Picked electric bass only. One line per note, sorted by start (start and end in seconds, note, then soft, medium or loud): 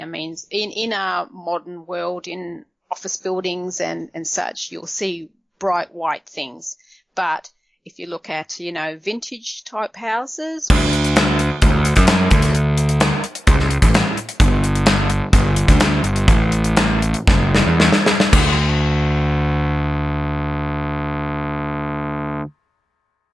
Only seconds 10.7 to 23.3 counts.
10.70 11.49 D2 loud
11.63 11.93 D2 medium
11.97 12.27 F#2 loud
12.31 13.11 D2 medium
13.48 13.77 C#2 medium
13.82 14.02 A1 medium
14.41 15.20 G1 loud
15.33 15.63 G1 loud
15.69 15.99 D2 loud
16.04 16.25 G1 medium
16.28 17.13 A1 loud
17.28 17.61 F#1 loud
17.67 17.89 E2 medium
18.33 22.41 D2 medium